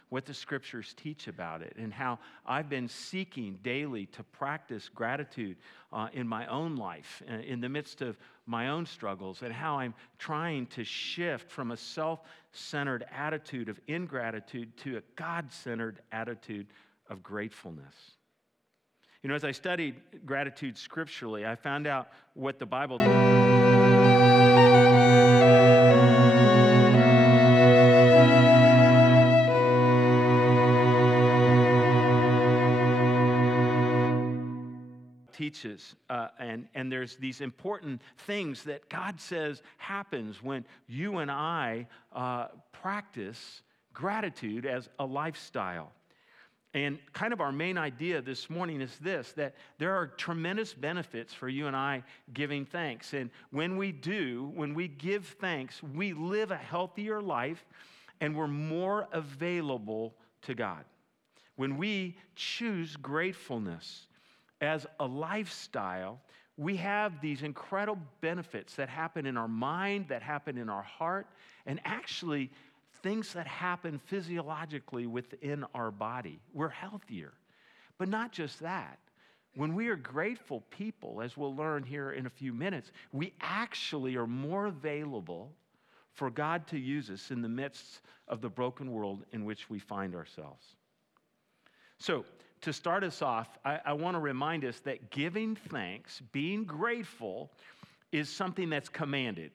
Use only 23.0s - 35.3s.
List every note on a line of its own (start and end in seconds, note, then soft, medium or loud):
23.06 29.18 B2 soft
23.06 23.54 G3 soft
23.06 25.91 G4 soft
23.06 24.06 B4 soft
23.55 24.05 G3 soft
24.04 24.96 B3 soft
24.04 24.58 G5 medium
24.56 24.68 A#5 soft
24.66 24.76 G5 soft
24.74 24.87 F#5 soft
24.85 24.94 G5 soft
24.95 25.94 B3 soft
24.95 25.42 F#5 medium
25.41 25.92 E5 medium
25.91 26.45 A#3 soft
25.91 26.94 F#4 soft
25.91 26.96 C#5 medium
26.44 26.98 G#3 soft
26.94 27.52 A#3 soft
26.94 28.12 F#4 soft
26.94 29.53 E5 medium
27.53 28.16 B3 soft
28.15 29.23 C#4 soft
28.15 29.21 E4 soft
29.54 34.04 B2 soft
29.54 34.04 D#4 soft
29.54 34.05 F#4 soft
29.54 34.04 B4 soft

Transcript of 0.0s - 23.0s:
what the scriptures teach about it, and how I've been seeking daily to practice gratitude uh, in my own life, uh, in the midst of my own struggles, and how I'm trying to shift from a self centered attitude of ingratitude to a God centered attitude of gratefulness. You know, as I studied gratitude scripturally, I found out what the Bible